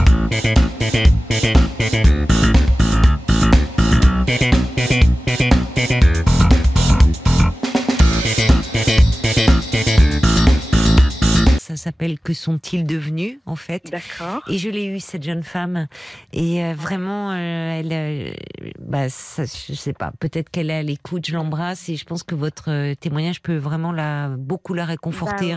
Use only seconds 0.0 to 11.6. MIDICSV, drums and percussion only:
0, 0, Header, 1, 2, 480
1, 0, Start_track
1, 0, Tempo, 495868
1, 59, Time_signature, 4, 2, 24, 8
1, 11213, End_track
2, 0, Start_track
2, 0, Title_t, "Drums"
2, 64, Note_on_c, 9, 36, 116
2, 67, Note_on_c, 9, 42, 88
2, 161, Note_off_c, 9, 36, 0
2, 164, Note_off_c, 9, 42, 0
2, 308, Note_on_c, 9, 46, 101
2, 405, Note_off_c, 9, 46, 0
2, 429, Note_on_c, 9, 42, 62
2, 526, Note_off_c, 9, 42, 0
2, 541, Note_on_c, 9, 42, 81
2, 544, Note_on_c, 9, 38, 114
2, 545, Note_on_c, 9, 36, 116
2, 637, Note_off_c, 9, 42, 0
2, 641, Note_off_c, 9, 38, 0
2, 642, Note_off_c, 9, 36, 0
2, 777, Note_on_c, 9, 46, 100
2, 874, Note_off_c, 9, 46, 0
2, 913, Note_on_c, 9, 42, 62
2, 1010, Note_off_c, 9, 42, 0
2, 1018, Note_on_c, 9, 36, 120
2, 1026, Note_on_c, 9, 42, 73
2, 1115, Note_off_c, 9, 36, 0
2, 1122, Note_off_c, 9, 42, 0
2, 1267, Note_on_c, 9, 46, 109
2, 1364, Note_off_c, 9, 46, 0
2, 1386, Note_on_c, 9, 42, 59
2, 1483, Note_off_c, 9, 42, 0
2, 1499, Note_on_c, 9, 42, 77
2, 1500, Note_on_c, 9, 36, 120
2, 1507, Note_on_c, 9, 38, 108
2, 1596, Note_off_c, 9, 42, 0
2, 1597, Note_off_c, 9, 36, 0
2, 1603, Note_off_c, 9, 38, 0
2, 1744, Note_on_c, 9, 46, 91
2, 1841, Note_off_c, 9, 46, 0
2, 1875, Note_on_c, 9, 42, 59
2, 1971, Note_off_c, 9, 42, 0
2, 1977, Note_on_c, 9, 36, 101
2, 1982, Note_on_c, 9, 42, 91
2, 2074, Note_off_c, 9, 36, 0
2, 2079, Note_off_c, 9, 42, 0
2, 2222, Note_on_c, 9, 46, 111
2, 2319, Note_off_c, 9, 46, 0
2, 2356, Note_on_c, 9, 42, 61
2, 2452, Note_off_c, 9, 42, 0
2, 2463, Note_on_c, 9, 36, 116
2, 2463, Note_on_c, 9, 42, 78
2, 2466, Note_on_c, 9, 38, 100
2, 2560, Note_off_c, 9, 36, 0
2, 2560, Note_off_c, 9, 42, 0
2, 2563, Note_off_c, 9, 38, 0
2, 2592, Note_on_c, 9, 36, 58
2, 2689, Note_off_c, 9, 36, 0
2, 2706, Note_on_c, 9, 46, 88
2, 2803, Note_off_c, 9, 46, 0
2, 2826, Note_on_c, 9, 42, 66
2, 2923, Note_off_c, 9, 42, 0
2, 2939, Note_on_c, 9, 36, 119
2, 2946, Note_on_c, 9, 42, 89
2, 3036, Note_off_c, 9, 36, 0
2, 3043, Note_off_c, 9, 42, 0
2, 3177, Note_on_c, 9, 46, 98
2, 3274, Note_off_c, 9, 46, 0
2, 3303, Note_on_c, 9, 42, 67
2, 3400, Note_off_c, 9, 42, 0
2, 3413, Note_on_c, 9, 38, 120
2, 3420, Note_on_c, 9, 36, 117
2, 3421, Note_on_c, 9, 42, 87
2, 3510, Note_off_c, 9, 38, 0
2, 3517, Note_off_c, 9, 36, 0
2, 3518, Note_off_c, 9, 42, 0
2, 3661, Note_on_c, 9, 46, 94
2, 3758, Note_off_c, 9, 46, 0
2, 3788, Note_on_c, 9, 42, 61
2, 3885, Note_off_c, 9, 42, 0
2, 3892, Note_on_c, 9, 42, 94
2, 3901, Note_on_c, 9, 36, 103
2, 3989, Note_off_c, 9, 42, 0
2, 3998, Note_off_c, 9, 36, 0
2, 4137, Note_on_c, 9, 46, 105
2, 4234, Note_off_c, 9, 46, 0
2, 4267, Note_on_c, 9, 42, 66
2, 4364, Note_off_c, 9, 42, 0
2, 4378, Note_on_c, 9, 36, 100
2, 4381, Note_on_c, 9, 38, 114
2, 4382, Note_on_c, 9, 42, 83
2, 4474, Note_off_c, 9, 36, 0
2, 4478, Note_off_c, 9, 38, 0
2, 4479, Note_off_c, 9, 42, 0
2, 4624, Note_on_c, 9, 46, 105
2, 4721, Note_off_c, 9, 46, 0
2, 4749, Note_on_c, 9, 42, 66
2, 4846, Note_off_c, 9, 42, 0
2, 4856, Note_on_c, 9, 36, 101
2, 4859, Note_on_c, 9, 42, 85
2, 4952, Note_off_c, 9, 36, 0
2, 4956, Note_off_c, 9, 42, 0
2, 5108, Note_on_c, 9, 46, 98
2, 5205, Note_off_c, 9, 46, 0
2, 5220, Note_on_c, 9, 42, 63
2, 5317, Note_off_c, 9, 42, 0
2, 5337, Note_on_c, 9, 38, 122
2, 5338, Note_on_c, 9, 42, 84
2, 5339, Note_on_c, 9, 36, 113
2, 5433, Note_off_c, 9, 38, 0
2, 5435, Note_off_c, 9, 42, 0
2, 5436, Note_off_c, 9, 36, 0
2, 5575, Note_on_c, 9, 46, 99
2, 5672, Note_off_c, 9, 46, 0
2, 5704, Note_on_c, 9, 42, 63
2, 5801, Note_off_c, 9, 42, 0
2, 5824, Note_on_c, 9, 36, 108
2, 5825, Note_on_c, 9, 42, 85
2, 5921, Note_off_c, 9, 36, 0
2, 5922, Note_off_c, 9, 42, 0
2, 5949, Note_on_c, 9, 42, 60
2, 6046, Note_off_c, 9, 42, 0
2, 6066, Note_on_c, 9, 46, 99
2, 6163, Note_off_c, 9, 46, 0
2, 6194, Note_on_c, 9, 42, 64
2, 6291, Note_off_c, 9, 42, 0
2, 6298, Note_on_c, 9, 36, 110
2, 6305, Note_on_c, 9, 38, 114
2, 6306, Note_on_c, 9, 42, 85
2, 6395, Note_off_c, 9, 36, 0
2, 6402, Note_off_c, 9, 38, 0
2, 6403, Note_off_c, 9, 42, 0
2, 6430, Note_on_c, 9, 42, 50
2, 6431, Note_on_c, 9, 36, 55
2, 6527, Note_off_c, 9, 42, 0
2, 6528, Note_off_c, 9, 36, 0
2, 6543, Note_on_c, 9, 46, 112
2, 6639, Note_off_c, 9, 46, 0
2, 6671, Note_on_c, 9, 42, 65
2, 6768, Note_off_c, 9, 42, 0
2, 6779, Note_on_c, 9, 36, 110
2, 6780, Note_on_c, 9, 42, 85
2, 6876, Note_off_c, 9, 36, 0
2, 6877, Note_off_c, 9, 42, 0
2, 6909, Note_on_c, 9, 42, 54
2, 7006, Note_off_c, 9, 42, 0
2, 7022, Note_on_c, 9, 46, 99
2, 7118, Note_off_c, 9, 46, 0
2, 7149, Note_on_c, 9, 42, 61
2, 7245, Note_off_c, 9, 42, 0
2, 7388, Note_on_c, 9, 38, 49
2, 7485, Note_off_c, 9, 38, 0
2, 7500, Note_on_c, 9, 38, 77
2, 7597, Note_off_c, 9, 38, 0
2, 7633, Note_on_c, 9, 38, 73
2, 7730, Note_off_c, 9, 38, 0
2, 7735, Note_on_c, 9, 42, 75
2, 7735, Note_on_c, 9, 49, 101
2, 7743, Note_on_c, 9, 54, 60
2, 7744, Note_on_c, 9, 36, 110
2, 7832, Note_off_c, 9, 42, 0
2, 7832, Note_off_c, 9, 49, 0
2, 7839, Note_off_c, 9, 54, 0
2, 7841, Note_off_c, 9, 36, 0
2, 7869, Note_on_c, 9, 54, 34
2, 7870, Note_on_c, 9, 42, 47
2, 7965, Note_off_c, 9, 54, 0
2, 7967, Note_off_c, 9, 42, 0
2, 7983, Note_on_c, 9, 46, 103
2, 8079, Note_off_c, 9, 46, 0
2, 8111, Note_on_c, 9, 42, 67
2, 8114, Note_on_c, 9, 54, 61
2, 8208, Note_off_c, 9, 42, 0
2, 8210, Note_off_c, 9, 54, 0
2, 8219, Note_on_c, 9, 36, 119
2, 8219, Note_on_c, 9, 42, 69
2, 8224, Note_on_c, 9, 38, 127
2, 8315, Note_off_c, 9, 36, 0
2, 8316, Note_off_c, 9, 42, 0
2, 8321, Note_off_c, 9, 38, 0
2, 8352, Note_on_c, 9, 42, 47
2, 8357, Note_on_c, 9, 54, 31
2, 8449, Note_off_c, 9, 42, 0
2, 8453, Note_off_c, 9, 54, 0
2, 8461, Note_on_c, 9, 46, 117
2, 8557, Note_off_c, 9, 46, 0
2, 8591, Note_on_c, 9, 42, 69
2, 8595, Note_on_c, 9, 54, 73
2, 8688, Note_off_c, 9, 42, 0
2, 8692, Note_off_c, 9, 54, 0
2, 8695, Note_on_c, 9, 36, 124
2, 8701, Note_on_c, 9, 42, 64
2, 8703, Note_on_c, 9, 54, 55
2, 8792, Note_off_c, 9, 36, 0
2, 8798, Note_off_c, 9, 42, 0
2, 8800, Note_off_c, 9, 54, 0
2, 8830, Note_on_c, 9, 42, 47
2, 8833, Note_on_c, 9, 54, 33
2, 8927, Note_off_c, 9, 42, 0
2, 8930, Note_off_c, 9, 54, 0
2, 8941, Note_on_c, 9, 46, 110
2, 9038, Note_off_c, 9, 46, 0
2, 9063, Note_on_c, 9, 42, 65
2, 9077, Note_on_c, 9, 54, 73
2, 9159, Note_off_c, 9, 42, 0
2, 9174, Note_off_c, 9, 54, 0
2, 9175, Note_on_c, 9, 38, 121
2, 9177, Note_on_c, 9, 36, 116
2, 9182, Note_on_c, 9, 42, 76
2, 9271, Note_off_c, 9, 38, 0
2, 9274, Note_off_c, 9, 36, 0
2, 9279, Note_off_c, 9, 42, 0
2, 9308, Note_on_c, 9, 54, 31
2, 9314, Note_on_c, 9, 42, 41
2, 9404, Note_off_c, 9, 54, 0
2, 9409, Note_on_c, 9, 46, 101
2, 9411, Note_off_c, 9, 42, 0
2, 9506, Note_off_c, 9, 46, 0
2, 9551, Note_on_c, 9, 42, 68
2, 9554, Note_on_c, 9, 54, 68
2, 9647, Note_off_c, 9, 42, 0
2, 9650, Note_off_c, 9, 54, 0
2, 9659, Note_on_c, 9, 36, 115
2, 9666, Note_on_c, 9, 42, 68
2, 9756, Note_off_c, 9, 36, 0
2, 9763, Note_off_c, 9, 42, 0
2, 9789, Note_on_c, 9, 42, 47
2, 9797, Note_on_c, 9, 54, 33
2, 9886, Note_off_c, 9, 42, 0
2, 9894, Note_off_c, 9, 54, 0
2, 9906, Note_on_c, 9, 46, 118
2, 10003, Note_off_c, 9, 46, 0
2, 10034, Note_on_c, 9, 42, 65
2, 10037, Note_on_c, 9, 54, 65
2, 10130, Note_off_c, 9, 42, 0
2, 10134, Note_off_c, 9, 54, 0
2, 10134, Note_on_c, 9, 36, 121
2, 10136, Note_on_c, 9, 38, 118
2, 10139, Note_on_c, 9, 42, 67
2, 10146, Note_on_c, 9, 54, 50
2, 10231, Note_off_c, 9, 36, 0
2, 10233, Note_off_c, 9, 38, 0
2, 10236, Note_off_c, 9, 42, 0
2, 10243, Note_off_c, 9, 54, 0
2, 10270, Note_on_c, 9, 54, 30
2, 10278, Note_on_c, 9, 42, 41
2, 10366, Note_off_c, 9, 54, 0
2, 10374, Note_off_c, 9, 42, 0
2, 10384, Note_on_c, 9, 46, 108
2, 10480, Note_off_c, 9, 46, 0
2, 10506, Note_on_c, 9, 42, 65
2, 10509, Note_on_c, 9, 54, 65
2, 10603, Note_off_c, 9, 42, 0
2, 10605, Note_off_c, 9, 54, 0
2, 10621, Note_on_c, 9, 54, 53
2, 10625, Note_on_c, 9, 42, 65
2, 10628, Note_on_c, 9, 36, 123
2, 10718, Note_off_c, 9, 54, 0
2, 10722, Note_off_c, 9, 42, 0
2, 10724, Note_off_c, 9, 36, 0
2, 10748, Note_on_c, 9, 42, 46
2, 10755, Note_on_c, 9, 54, 29
2, 10844, Note_off_c, 9, 42, 0
2, 10852, Note_off_c, 9, 54, 0
2, 10862, Note_on_c, 9, 46, 114
2, 10958, Note_off_c, 9, 46, 0
2, 10987, Note_on_c, 9, 54, 59
2, 10989, Note_on_c, 9, 42, 61
2, 11084, Note_off_c, 9, 54, 0
2, 11086, Note_off_c, 9, 42, 0
2, 11099, Note_on_c, 9, 36, 126
2, 11099, Note_on_c, 9, 42, 66
2, 11101, Note_on_c, 9, 38, 116
2, 11195, Note_off_c, 9, 42, 0
2, 11196, Note_off_c, 9, 36, 0
2, 11197, Note_off_c, 9, 38, 0
2, 11213, End_track
0, 0, End_of_file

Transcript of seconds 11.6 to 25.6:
Ça s'appelle Que sont-ils devenus en fait D'accord. Et je l'ai eu cette jeune femme et euh, vraiment, euh, elle, euh, bah, ça, je sais pas, peut-être qu'elle est à l'écoute. Je l'embrasse et je pense que votre témoignage peut vraiment la beaucoup la réconforter, bah,